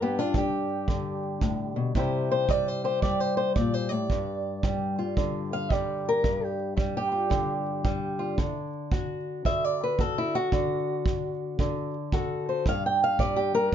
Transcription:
Already playing: steel-string acoustic guitar G2
0.02 steel-string acoustic guitar B3 G4
0.19 steel-string acoustic guitar D4 F4
0.34 steel-string acoustic guitar G3 G4, kick
0.88 steel-string acoustic guitar D3, kick
1.41 steel-string acoustic guitar A2, kick
1.76 steel-string acoustic guitar B2
1.95 steel-string acoustic guitar C3 G3 E4 G4 C5, kick
2.31 steel-string acoustic guitar C5
2.49 steel-string acoustic guitar G3 D5, kick
2.68 steel-string acoustic guitar C5
2.84 steel-string acoustic guitar G4 C5
3.02 steel-string acoustic guitar G3 D5, kick
3.20 steel-string acoustic guitar C5
3.37 steel-string acoustic guitar C5
3.56 steel-string acoustic guitar A#2 D5, kick
3.74 steel-string acoustic guitar C5
3.89 steel-string acoustic guitar A2 D5
4.10 steel-string acoustic guitar G2, kick
4.63 steel-string acoustic guitar G3, kick
4.99 steel-string acoustic guitar F4
5.17 steel-string acoustic guitar D3, kick
5.53 steel-string acoustic guitar F5
5.70 steel-string acoustic guitar G3 D5, kick
6.09 steel-string acoustic guitar A#4
6.24 steel-string acoustic guitar G2, kick
6.44 steel-string acoustic guitar G4
6.77 steel-string acoustic guitar G3, kick
6.97 steel-string acoustic guitar G4
7.12 steel-string acoustic guitar F4
7.30 steel-string acoustic guitar D3, kick
7.85 steel-string acoustic guitar G3, kick
8.19 steel-string acoustic guitar F4
8.38 steel-string acoustic guitar D3, kick
8.92 steel-string acoustic guitar F#4, kick
9.45 steel-string acoustic guitar D3 E5, kick
9.65 steel-string acoustic guitar D5
9.84 steel-string acoustic guitar B4
9.99 steel-string acoustic guitar F#4 A4, kick
10.18 steel-string acoustic guitar E4
10.35 steel-string acoustic guitar F#4
10.52 steel-string acoustic guitar D3, kick
11.06 kick
11.59 steel-string acoustic guitar D3, kick
12.12 steel-string acoustic guitar F#4 A4, kick
12.49 steel-string acoustic guitar C5
12.66 steel-string acoustic guitar G2 F5, kick
12.86 steel-string acoustic guitar G5
13.04 steel-string acoustic guitar F5
13.19 steel-string acoustic guitar G3 D5, kick
13.36 steel-string acoustic guitar G4
13.55 steel-string acoustic guitar G3 A#4

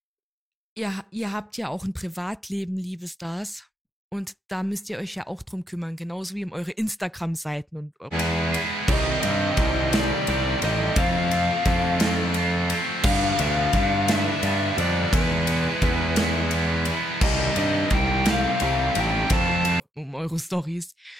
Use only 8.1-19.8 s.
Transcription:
Already playing: picked electric bass E2
8.17 distorted electric guitar G#3 B3 E4 G#4, ride
8.52 distorted electric guitar B3 E4 G#4, ride
8.87 picked electric bass C2, distorted electric guitar C3 D#3 G3 C4 G4, lead electric guitar D#5, kick, crash
9.21 picked electric bass G2, distorted electric guitar C4 G4, lead electric guitar D#5, ride
9.26 distorted electric guitar G3
9.57 picked electric bass C2, distorted electric guitar D#3 G3 C4 G4, kick, ride
9.93 distorted electric guitar G3 C4 G4, lead electric guitar D5, snare, ride
10.27 picked electric bass C2, distorted electric guitar D#3 G3 C4 G4, ride
10.62 picked electric bass A1, distorted electric guitar G3 C4 G4, lead electric guitar D#5, ride
10.96 picked electric bass F2, distorted electric guitar F3 A3 C4 F4, lead electric guitar F5, kick, ride
11.31 distorted electric guitar A3 C4 F4, ride
11.65 picked electric bass F2, distorted electric guitar F3 A3 C4 F4, kick, ride
11.99 distorted electric guitar A3 C4 F4, snare, ride
12.34 distorted electric guitar F3 A3 C4 F4, ride
12.70 distorted electric guitar A3 C4 F4, ride
13.03 picked electric bass G2, distorted electric guitar G2 D3 G3 B3, lead electric guitar F5, kick, crash
13.08 distorted electric guitar D4
13.39 picked electric bass D2, distorted electric guitar G3 B3 D4, lead electric guitar F5, ride
13.73 picked electric bass G2, distorted electric guitar D3 G3 B3 D4, kick, ride
14.08 distorted electric guitar G3 B3 D4, lead electric guitar E5, snare, ride
14.43 picked electric bass G2, distorted electric guitar D3 G3 B3 D4, ride
14.78 picked electric bass F2, distorted electric guitar G3 B3 D4, lead electric guitar D5, ride
15.12 picked electric bass E2, distorted electric guitar E3 G#3 B3 E4, lead electric guitar B4, kick, ride
15.47 distorted electric guitar G#3 B3 E4, ride
15.82 picked electric bass E2, distorted electric guitar E3 G#3 B3 E4, kick, ride
16.16 distorted electric guitar G#3 B3 E4, snare, ride
16.51 distorted electric guitar E3 G#3 B3, ride
16.55 distorted electric guitar E4
16.85 distorted electric guitar B3 E4, ride
16.90 distorted electric guitar G#3
17.21 picked electric bass C2, distorted electric guitar C3 D#3 G3 C4 G4, lead electric guitar D#5, kick, crash
17.56 picked electric bass G2, distorted electric guitar G3 C4 G4, lead electric guitar D#5, ride
17.90 picked electric bass C2, distorted electric guitar D#3 G3 C4 G4, kick, ride
17.95 lead electric guitar G5
18.25 distorted electric guitar G3 C4 G4, snare, ride
18.31 lead electric guitar F5
18.60 picked electric bass C2, distorted electric guitar D#3 G3 C4 G4, ride
18.95 picked electric bass A1, distorted electric guitar C4 G4, ride
18.99 distorted electric guitar G3, lead electric guitar G5
19.30 picked electric bass F2, distorted electric guitar F3 A3 C4 F4, lead electric guitar A5, kick, ride
19.64 distorted electric guitar A3 C4 F4, ride

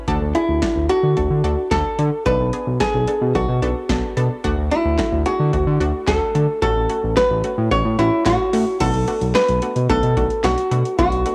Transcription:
0.08 analog synth bass D2, synth pluck D4 F#4 A4, kick, closed hi-hat
0.21 analog synth bass D2
0.35 synth pluck D4 F#4 G#4, hollow-body jazz guitar E4, closed hi-hat
0.49 analog synth bass D2
0.62 synth pluck D4 F#4 A4, kick, snare, closed hi-hat
0.76 analog synth bass D2
0.89 synth pluck D4 F#4 A4, hollow-body jazz guitar F#4, closed hi-hat
1.03 analog synth bass D3
1.17 analog synth bass D2, synth pluck D4 F#4 A4, kick, closed hi-hat
1.30 analog synth bass D3
1.44 analog synth bass D2, synth pluck D4 F#4 A4, closed hi-hat
1.71 analog synth bass D2, synth pluck D4 F#4 A4, hollow-body jazz guitar A4, kick, snare, closed hi-hat
1.99 analog synth bass D3, synth pluck D4 F#4 A4, closed hi-hat
2.26 analog synth bass B1, synth pluck B3 D4 A4, hollow-body jazz guitar B4, kick, closed hi-hat
2.40 analog synth bass B1
2.53 synth pluck B3 D4 G#4, closed hi-hat
2.67 analog synth bass B1
2.80 synth pluck B3 D4 A4, hollow-body jazz guitar G#4, kick, snare, closed hi-hat
2.94 analog synth bass B1
3.07 synth pluck B3 D4 A4, closed hi-hat
3.21 analog synth bass B2
3.35 analog synth bass B1, synth pluck B3 D4 A4, hollow-body jazz guitar F#4, kick, closed hi-hat
3.49 analog synth bass B2
3.62 analog synth bass B1, synth pluck B3 D4 A4, closed hi-hat
3.89 analog synth bass B1, synth pluck B3 D4 A4, kick, snare, closed hi-hat
4.17 analog synth bass B2, synth pluck B3 D4 A4, closed hi-hat
4.44 analog synth bass D2, synth pluck A3 D4 F#4, kick, closed hi-hat
4.58 analog synth bass D2
4.71 synth pluck A3 D4 F#4, hollow-body jazz guitar E4, closed hi-hat
4.85 analog synth bass D2
4.98 synth pluck A3 D4 F#4, kick, snare, clap, closed hi-hat
5.12 analog synth bass D2
5.26 synth pluck A3 D4 G#4, hollow-body jazz guitar F#4, closed hi-hat
5.40 analog synth bass D3
5.53 analog synth bass D2, synth pluck A3 D4 F#4, kick, closed hi-hat
5.67 analog synth bass D3
5.80 analog synth bass D2, synth pluck A3 D4 F#4, closed hi-hat
6.07 analog synth bass D2, synth pluck A3 D4 F#4, hollow-body jazz guitar A4, kick, snare, clap, closed hi-hat
6.35 analog synth bass D3, synth pluck A3 D4 A4, closed hi-hat
6.62 analog synth bass A1, synth pluck A3 C#4 F#4, hollow-body jazz guitar A4, kick, closed hi-hat
6.76 analog synth bass A1
6.89 synth pluck A3 C#4 F#4, closed hi-hat
7.03 analog synth bass A1
7.17 synth pluck A3 C#4 F#4, hollow-body jazz guitar B4, kick, snare, clap, closed hi-hat
7.31 analog synth bass A1
7.44 synth pluck A3 C#4 F#4, closed hi-hat
7.58 analog synth bass A2
7.71 analog synth bass A1, synth pluck A3 C#4 F#4, hollow-body jazz guitar C#5, kick, closed hi-hat
7.85 analog synth bass A2
7.99 analog synth bass A1, synth pluck A3 C#4 F#4, hollow-body jazz guitar E4, closed hi-hat
8.26 analog synth bass A1, synth pluck A3 C#4 F#4, hollow-body jazz guitar F#4, kick, snare, clap, closed hi-hat
8.53 analog synth bass A2, synth pluck A3 C#4 F#4, open hi-hat
8.80 analog synth bass B1, synth pluck A3 B3 D4 F#4, hollow-body jazz guitar A4, kick, closed hi-hat, crash
8.94 analog synth bass B1, closed hi-hat
9.08 synth pluck A3 B3 D4 F#4, closed hi-hat
9.21 analog synth bass B1, closed hi-hat
9.35 synth pluck A3 B3 D4 F#4, hollow-body jazz guitar B4, snare, clap, closed hi-hat
9.48 analog synth bass B1, closed hi-hat
9.62 synth pluck A3 B3 D4 F#4, closed hi-hat
9.76 analog synth bass B2, closed hi-hat
9.90 analog synth bass B1, synth pluck A3 B3 D4 F#4, hollow-body jazz guitar A4, kick, closed hi-hat
10.03 analog synth bass B2, closed hi-hat
10.17 analog synth bass B1, synth pluck A3 B3 D4 F#4, kick, closed hi-hat
10.30 closed hi-hat
10.44 analog synth bass B1, synth pluck A3 B3 D4 F#4, hollow-body jazz guitar F#4, snare, clap, closed hi-hat
10.58 closed hi-hat
10.71 analog synth bass B2, synth pluck A3 B3 D4 F#4, closed hi-hat
10.85 closed hi-hat
10.99 analog synth bass B1, synth pluck A3 B3 D4 F#4, hollow-body jazz guitar F#4, kick, closed hi-hat
11.12 analog synth bass B1, closed hi-hat
11.26 synth pluck A3 B3 D4 F#4, closed hi-hat

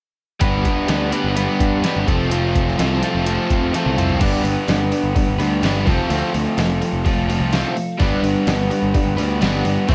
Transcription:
0.40 picked electric bass G1, twelve-string acoustic guitar G2 D3 G3 B3 D4 G4, overdriven electric guitar B4, kick, closed hi-hat
0.63 twelve-string acoustic guitar G3 B3 D4 G4, kick, closed hi-hat
0.88 picked electric bass D2, twelve-string acoustic guitar G3 B3 D4 G4, overdriven electric guitar B4, snare, closed hi-hat
1.12 twelve-string acoustic guitar G3 B3 D4 G4, overdriven electric guitar B4, closed hi-hat
1.24 picked electric bass G1
1.35 twelve-string acoustic guitar G2 D3 G3 B3 D4 G4, overdriven electric guitar B4, closed hi-hat
1.60 picked electric bass G2, kick, closed hi-hat
1.83 twelve-string acoustic guitar G3 B3 D4 G4, overdriven electric guitar B4, snare, closed hi-hat
1.96 picked electric bass G1
2.06 picked electric bass F1, overdriven electric guitar F3 A3, twelve-string acoustic guitar C4 F4 A4, kick, closed hi-hat
2.30 twelve-string acoustic guitar F3 C4 F4 A4, overdriven electric guitar A3, closed hi-hat
2.54 twelve-string acoustic guitar C4 F4 A4, kick, closed hi-hat
2.68 snare
2.77 picked electric bass C2, twelve-string acoustic guitar F3 C4 F4 A4, overdriven electric guitar A3, snare, closed hi-hat
3.02 overdriven electric guitar F3 A3 C4 F4 A4, closed hi-hat
3.14 picked electric bass F1
3.25 twelve-string acoustic guitar F3 C4 F4 A4, overdriven electric guitar A3, closed hi-hat
3.50 picked electric bass F2, kick, closed hi-hat
3.72 twelve-string acoustic guitar F3 C4 F4 A4, overdriven electric guitar A3, snare, closed hi-hat
3.86 picked electric bass C2, high tom
3.97 overdriven electric guitar F3 A3 C4 F4 A4, closed hi-hat, mid tom
4.10 floor tom
4.20 picked electric bass G1, twelve-string acoustic guitar G2 D3 G3 B3 D4 B4, kick, open hi-hat, crash
4.42 picked electric bass G1, twelve-string acoustic guitar G3 B3 D4 B4, open hi-hat
4.66 picked electric bass G1, twelve-string acoustic guitar G2 D3 G3 B3 D4 B4, snare, open hi-hat
4.89 twelve-string acoustic guitar G3 B3 D4 B4, open hi-hat
5.03 picked electric bass G1
5.14 twelve-string acoustic guitar G3 B3 D4 B4, kick, open hi-hat
5.28 picked electric bass G1
5.38 picked electric bass D2, twelve-string acoustic guitar G3 B3 D4 B4, open hi-hat
5.61 picked electric bass G1, twelve-string acoustic guitar G2 D3 G3 B3 D4 B4, snare, open hi-hat
5.85 picked electric bass F1, twelve-string acoustic guitar F3 C4 F4 A4, overdriven electric guitar A3, kick, open hi-hat
6.09 picked electric bass D2, overdriven electric guitar F3 A3 C4, open hi-hat
6.33 picked electric bass D2, overdriven electric guitar F3 A3, twelve-string acoustic guitar C4 F4 A4, open hi-hat
6.57 picked electric bass F1, twelve-string acoustic guitar F3 C4 F4 A4, overdriven electric guitar A3, snare, open hi-hat
6.81 overdriven electric guitar F3 A3, twelve-string acoustic guitar C4 F4 A4, open hi-hat
6.93 picked electric bass F1
7.04 twelve-string acoustic guitar F3 C4 F4 A4, overdriven electric guitar A3, kick, open hi-hat
7.16 picked electric bass F1
7.27 overdriven electric guitar F3 A3, twelve-string acoustic guitar C4 F4 A4, open hi-hat
7.40 picked electric bass C2
7.51 twelve-string acoustic guitar F3 C4 F4 A4, overdriven electric guitar A3, snare, open hi-hat
7.76 overdriven electric guitar F3 A3, open hi-hat
7.99 picked electric bass G1, twelve-string acoustic guitar G2 D3 G3 B3 D4 B4, kick, open hi-hat
8.22 picked electric bass G1, twelve-string acoustic guitar G3 B3 D4 B4, open hi-hat
8.45 picked electric bass G1, twelve-string acoustic guitar G2 D3 G3 B3 D4 B4, snare, open hi-hat
8.68 twelve-string acoustic guitar G3 B3 D4 B4, open hi-hat
8.82 picked electric bass G1
8.92 twelve-string acoustic guitar G3 B3 D4 B4, kick, open hi-hat
9.05 picked electric bass G1
9.16 picked electric bass D2, twelve-string acoustic guitar G3 B3 D4 B4, open hi-hat
9.41 picked electric bass G1, twelve-string acoustic guitar G2 D3 G3 B3 D4 B4, snare, open hi-hat
9.64 picked electric bass G1, overdriven electric guitar G3 D4, snare, open hi-hat
9.87 picked electric bass A1, twelve-string acoustic guitar A2 E3 A3 C4 E4 A4, overdriven electric guitar C5, kick, open hi-hat

